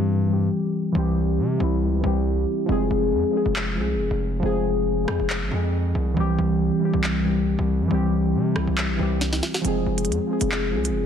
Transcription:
0.00 0.49 G2 loud
0.00 0.27 E3 loud
0.00 0.29 G3 medium
0.00 0.31 C4 loud
0.00 0.33 G4 loud
0.27 0.89 E3 medium
0.27 0.90 G3 medium
0.27 0.91 C4 medium
0.33 0.92 G4 medium
0.92 1.40 C2 loud
0.92 1.54 E3 loud
0.92 1.55 G3 loud
0.92 1.56 C4 loud
0.98 1.57 G4 loud
1.38 1.59 C3 loud
1.57 1.83 C2 loud
1.57 1.99 E3 medium
1.57 2.00 G3 medium
1.57 2.01 C4 medium
1.63 2.02 E4 medium
1.82 2.03 C#2 loud
2.01 2.45 C2 loud
2.01 2.63 E3 medium
2.01 2.64 G3 medium
2.01 2.65 C4 medium
2.07 2.66 G4 loud
2.66 2.90 F1 loud
2.66 3.28 F3 loud
2.66 3.29 G#3 loud
2.66 3.30 C4 loud
2.72 3.31 G#4 loud
2.91 3.14 F1 loud
3.12 3.23 F2 loud
3.31 3.73 F3 medium
3.31 3.74 G#3 medium
3.31 3.75 C4 medium
3.37 3.76 G#4 loud
3.46 3.79 F1 loud
3.56 clap loud
3.75 3.96 C2 loud
3.75 4.37 F3 medium
3.75 4.38 G#3 medium
3.75 4.39 C4 medium
3.81 4.40 G#4 medium
3.94 4.10 F1 loud
4.11 4.42 F1 loud
4.39 5.05 F1 loud
4.39 5.02 F3 loud
4.39 5.03 G#3 loud
4.39 5.04 C4 loud
4.45 5.05 G#4 loud
5.05 5.19 F2 loud
5.05 5.47 F3 medium
5.05 5.48 G#3 medium
5.05 5.49 C4 medium
5.05 cross-stick loud
5.11 5.50 G#4 loud
5.20 5.43 F1 loud
5.30 clap loud
5.41 5.51 G#1 loud
5.49 5.93 F2 loud
5.49 6.11 F3 medium
5.49 6.12 G#3 medium
5.49 6.13 C4 medium
5.55 6.14 G#4 medium
5.95 6.16 C2 loud
6.14 6.38 C2 loud
6.14 6.76 E3 loud
6.14 6.77 G3 medium
6.14 6.78 C4 loud
6.20 6.79 G4 loud
6.38 6.70 C2 loud
6.79 7.21 E3 medium
6.79 7.22 G3 medium
6.79 7.23 C4 medium
6.85 7.24 G4 loud
6.93 7.56 C2 loud
7.04 clap loud
7.23 7.85 E3 medium
7.23 7.86 G3 medium
7.23 7.87 C4 medium
7.29 7.88 G4 loud
7.59 7.82 C2 loud
7.80 7.90 G2 loud
7.88 8.36 C2 loud
7.88 8.50 E3 loud
7.88 8.51 G3 loud
7.88 8.52 C4 loud
7.94 8.53 G4 loud
8.34 8.55 C3 loud
8.53 8.67 C2 loud
8.53 8.95 E3 medium
8.53 8.96 G3 medium
8.53 8.97 C4 medium
8.53 cross-stick loud
8.59 8.98 E4 loud
8.67 8.91 C2 loud
8.78 clap loud
8.89 8.99 A#1 loud
8.96 9.41 C2 loud
8.96 9.59 E3 medium
8.96 9.60 G3 medium
8.96 9.61 C4 medium
9.02 9.62 G4 loud
9.21 snare medium
9.33 snare medium
9.43 snare medium
9.54 snare medium
9.61 9.85 F1 loud
9.61 10.24 F3 loud
9.61 10.25 G#3 loud
9.61 10.26 C4 loud
9.61 closed hi-hat medium
9.67 10.27 G#4 loud
9.86 10.10 F1 loud
9.98 closed hi-hat medium
10.05 10.19 F2 loud
10.05 closed hi-hat medium
10.12 closed hi-hat soft
10.27 10.69 F3 medium
10.27 10.70 G#3 medium
10.27 10.71 C4 medium
10.33 10.72 G#4 medium
10.41 10.75 F1 loud
10.41 closed hi-hat medium
10.52 clap loud
10.71 10.91 C2 loud
10.71 11.05 F3 medium
10.71 11.05 G#3 medium
10.71 11.05 C4 medium
10.77 11.05 G#4 medium
10.85 closed hi-hat medium
10.90 11.05 F1 loud

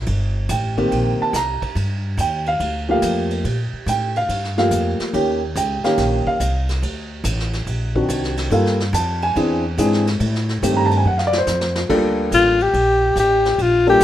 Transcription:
0.06 0.48 G1 medium
0.06 ride medium
0.49 0.90 A1 loud
0.49 1.17 G5 medium
0.49 hi-hat pedal medium
0.49 ride medium
0.77 1.31 D#3 medium
0.77 1.31 A#3 medium
0.77 1.31 C4 medium
0.77 1.31 G4 medium
0.77 kick soft
0.77 ride medium
0.91 1.18 A#1 medium
0.91 ride medium
1.19 1.34 A5 loud
1.19 muted upright bass stroke soft
1.33 1.60 C2 medium
1.33 1.74 A#5 medium
1.33 snare soft
1.33 hi-hat pedal medium
1.33 ride medium
1.62 muted upright bass stroke soft
1.62 kick medium
1.62 ride soft
1.75 2.17 G2 medium
1.75 ride medium
2.17 2.59 D#2 loud
2.17 2.47 G5 medium
2.17 hi-hat pedal medium
2.17 ride medium
2.46 2.86 F5 loud
2.46 ride soft
2.60 3.01 D2 medium
2.60 ride medium
2.89 3.42 F3 medium
2.89 3.42 A3 medium
2.89 3.42 A#3 medium
2.89 3.43 G4 medium
2.89 3.42 F5 loud
3.02 3.43 F2 medium
3.02 hi-hat pedal medium
3.02 ride medium
3.31 ride soft
3.44 3.71 A#2 medium
3.44 ride medium
3.73 muted upright bass stroke soft
3.86 4.28 A2 medium
3.86 4.16 G5 medium
3.86 hi-hat pedal medium
3.86 ride medium
4.16 4.55 F5 loud
4.16 ride soft
4.29 4.70 G2 medium
4.29 ride medium
4.44 snare soft
4.57 5.11 F3 medium
4.57 5.11 A3 medium
4.57 5.11 A#3 medium
4.57 5.11 G4 medium
4.57 5.10 F5 medium
4.57 snare soft
4.71 4.98 F2 medium
4.71 hi-hat pedal medium
4.71 ride medium
5.00 muted upright bass stroke soft
5.00 snare medium
5.00 ride medium
5.13 5.55 D#2 medium
5.13 5.39 D#3 medium
5.13 5.39 A#3 medium
5.13 5.39 C#4 medium
5.13 5.39 G4 medium
5.13 ride medium
5.55 5.82 C#2 loud
5.55 5.84 G5 medium
5.55 hi-hat pedal medium
5.55 ride medium
5.84 6.38 D#3 medium
5.84 6.38 A#3 medium
5.84 6.38 C#4 medium
5.84 6.38 G4 medium
5.84 6.24 F5 medium
5.84 muted upright bass stroke soft
5.84 snare medium
5.84 ride soft
5.98 6.24 A#1 medium
5.98 snare soft
5.98 ride medium
6.26 6.79 F5 medium
6.26 muted upright bass stroke soft
6.26 kick medium
6.40 6.81 C2 medium
6.40 hi-hat pedal medium
6.40 ride medium
6.69 snare soft
6.69 ride medium
6.82 7.23 D2 medium
6.82 ride medium
7.24 7.65 A1 loud
7.24 hi-hat pedal medium
7.24 ride medium
7.39 snare soft
7.53 snare soft
7.53 ride soft
7.67 8.08 A#1 medium
7.67 ride medium
7.95 8.49 D#3 medium
7.95 8.49 C4 medium
7.95 8.49 D4 medium
7.95 8.49 F#4 medium
7.95 kick medium
8.09 8.50 C2 medium
8.09 hi-hat pedal medium
8.09 ride medium
8.24 snare soft
8.37 snare medium
8.37 ride medium
8.50 8.92 G2 medium
8.50 8.77 G3 medium
8.50 8.77 A#3 medium
8.50 8.77 F4 medium
8.50 8.78 A4 medium
8.50 8.92 F5 medium
8.50 ride medium
8.66 snare soft
8.80 snare medium
8.93 9.34 F2 loud
8.93 9.22 A5 loud
8.93 hi-hat pedal medium
8.93 ride medium
9.22 9.62 G#5 medium
9.22 ride medium
9.36 9.77 E2 medium
9.36 9.62 E3 medium
9.36 9.62 C4 medium
9.36 9.62 D4 medium
9.36 9.62 G#4 medium
9.36 ride medium
9.78 10.19 G#2 medium
9.78 10.04 E3 medium
9.78 10.04 C4 medium
9.78 10.04 D4 medium
9.78 10.04 G#4 medium
9.78 hi-hat pedal medium
9.78 ride medium
9.93 snare soft
10.07 snare medium
10.07 ride medium
10.20 10.61 A2 medium
10.20 ride medium
10.35 snare soft
10.49 snare medium
10.62 11.04 G2 loud
10.62 11.05 D#3 medium
10.62 11.05 A3 medium
10.62 11.05 C4 medium
10.62 11.05 G4 medium
10.62 hi-hat pedal medium
10.62 ride medium
10.77 10.91 A#5 medium
10.86 10.95 A5 medium
10.91 ride medium
10.97 11.05 G#5 medium
11.05 11.46 F#2 medium
11.05 11.20 F#5 medium
11.18 11.32 F5 medium
11.18 snare medium
11.27 11.37 D5 loud
11.33 snare medium
11.38 11.79 C5 medium
11.47 11.88 F2 medium
11.47 snare medium
11.47 hi-hat pedal medium
11.61 snare medium
11.76 snare loud
11.89 12.31 D2 medium
11.89 12.54 G3 medium
11.89 12.55 A#3 medium
11.89 12.55 D4 medium
11.89 12.55 F4 medium
11.89 12.55 A4 medium
11.89 kick medium
11.89 crash medium
12.32 12.73 A1 medium
12.32 12.64 F4 medium
12.32 hi-hat pedal medium
12.32 ride medium
12.60 13.18 G4 medium
12.60 ride soft
12.74 13.15 A#1 medium
12.74 ride medium
13.16 13.57 A1 medium
13.16 13.63 G4 medium
13.16 hi-hat pedal medium
13.16 ride medium
13.45 snare medium
13.45 ride medium
13.58 14.00 A#1 medium
13.58 13.89 F4 medium
13.58 ride medium
13.87 14.00 G3 medium
13.87 14.00 A#3 medium
13.87 14.00 D4 medium
13.87 14.00 F4 medium
13.87 14.03 G4 medium
13.87 14.00 A4 medium
13.87 ride soft

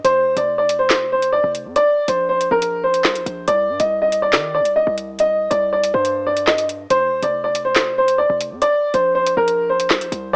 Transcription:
0.05 0.28 F1 loud
0.05 0.35 C5 loud
0.05 closed hi-hat medium
0.26 0.36 D#1 loud
0.37 1.40 F1 loud
0.37 0.55 D5 medium
0.37 closed hi-hat medium
0.58 0.76 D5 medium
0.69 closed hi-hat medium
0.79 1.10 C5 medium
0.90 snare loud
0.90 clap loud
0.90 closed hi-hat medium
1.12 1.29 C5 medium
1.22 closed hi-hat medium
1.33 1.50 D5 medium
1.44 1.67 F1 loud
1.55 closed hi-hat medium
1.65 1.76 F2 loud
1.76 2.06 D5 loud
1.76 closed hi-hat medium
2.08 2.49 A#1 loud
2.08 2.26 C5 medium
2.08 closed hi-hat medium
2.29 2.47 C5 medium
2.41 closed hi-hat medium
2.51 3.06 A#1 loud
2.51 2.82 A#4 medium
2.62 closed hi-hat medium
2.84 3.44 C5 medium
2.94 closed hi-hat medium
3.04 3.17 C2 loud
3.04 snare loud
3.04 clap medium
3.15 3.26 A#1 loud
3.15 closed hi-hat medium
3.26 3.47 A#1 loud
3.26 closed hi-hat medium
3.47 3.71 C2 loud
3.47 3.78 D5 loud
3.47 closed hi-hat medium
3.69 3.79 G2 loud
3.80 4.35 C2 loud
3.80 3.97 D#5 medium
3.80 closed hi-hat medium
4.02 4.19 D#5 medium
4.12 closed hi-hat medium
4.22 4.53 D5 medium
4.33 4.62 D#3 loud
4.33 snare loud
4.33 clap loud
4.33 closed hi-hat medium
4.55 4.72 D5 medium
4.60 4.85 C2 loud
4.65 closed hi-hat medium
4.76 4.93 D#5 medium
4.87 5.49 C2 loud
4.98 closed hi-hat medium
5.19 5.50 D#5 medium
5.19 closed hi-hat medium
5.50 5.92 C2 loud
5.50 5.68 D5 medium
5.50 closed hi-hat medium
5.72 5.90 D5 medium
5.84 closed hi-hat medium
5.94 6.87 G2 loud
5.94 6.24 C5 medium
6.05 closed hi-hat medium
6.27 6.44 D5 medium
6.37 closed hi-hat medium
6.47 6.65 D#5 medium
6.47 snare loud
6.47 clap medium
6.58 closed hi-hat medium
6.69 closed hi-hat medium
6.90 7.13 F1 loud
6.90 7.21 C5 loud
6.90 closed hi-hat medium
7.12 7.22 D#1 loud
7.22 8.26 F1 loud
7.22 7.40 D5 medium
7.22 closed hi-hat medium
7.44 7.61 D5 medium
7.55 closed hi-hat medium
7.65 7.95 C5 medium
7.76 snare loud
7.76 clap loud
7.76 closed hi-hat medium
7.98 8.15 C5 medium
8.08 closed hi-hat medium
8.18 8.36 D5 medium
8.30 8.53 F1 loud
8.41 closed hi-hat medium
8.51 8.61 F2 medium
8.62 8.92 D5 loud
8.62 closed hi-hat medium
8.94 9.35 A#1 loud
8.94 9.11 C5 medium
8.94 closed hi-hat medium
9.15 9.32 C5 medium
9.26 closed hi-hat medium
9.37 9.92 A#1 loud
9.37 9.67 A#4 medium
9.48 closed hi-hat medium
9.69 10.30 C5 medium
9.80 closed hi-hat medium
9.90 10.03 C2 loud
9.90 snare loud
9.90 clap medium
10.01 10.11 A#1 loud
10.01 closed hi-hat medium
10.12 10.33 C2 loud
10.12 closed hi-hat medium

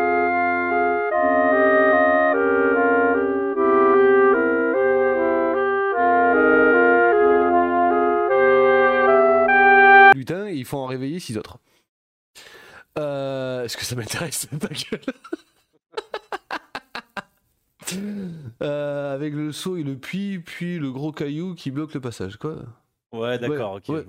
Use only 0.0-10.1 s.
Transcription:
0.00 0.97 F2 soft
0.00 1.07 F4 soft
0.00 0.28 G#4 soft
0.00 1.11 F5 soft
0.29 0.72 F4 soft
0.71 1.11 G#4 soft
1.11 2.19 F2 soft
1.11 3.51 C#4 soft
1.11 1.54 F4 soft
1.11 2.35 D#5 medium
1.52 1.94 G4 soft
1.92 2.35 F4 soft
2.33 3.40 F2 soft
2.33 2.74 G4 soft
2.33 3.37 A#4 medium
2.74 3.16 F4 soft
3.14 3.54 G4 soft
3.54 4.60 E2 soft
3.54 4.76 C4 soft
3.54 3.96 E4 soft
3.54 4.35 G4 medium
3.94 4.36 G4 soft
4.33 4.76 E4 soft
4.33 4.75 A#4 medium
4.73 5.79 E2 soft
4.73 5.66 G4 soft
4.73 5.14 G4 soft
4.73 5.66 C5 medium
5.15 5.56 E4 soft
5.54 5.93 G4 soft
5.93 6.98 F2 soft
5.93 6.35 F4 soft
5.93 7.14 A#4 medium
6.33 6.73 D#4 soft
6.33 6.75 G#4 soft
6.73 7.14 F4 soft
6.73 8.30 F4 medium
7.12 8.15 F2 soft
7.12 7.50 G#4 soft
7.12 7.51 G#4 medium
7.51 7.92 F4 soft
7.90 8.29 G#4 soft
8.28 10.12 E2 medium
8.28 9.48 G4 medium
8.28 9.32 G4 soft
8.28 9.04 C5 medium
9.08 9.47 E5 medium
9.48 10.12 G4 soft
9.48 10.12 G5 medium

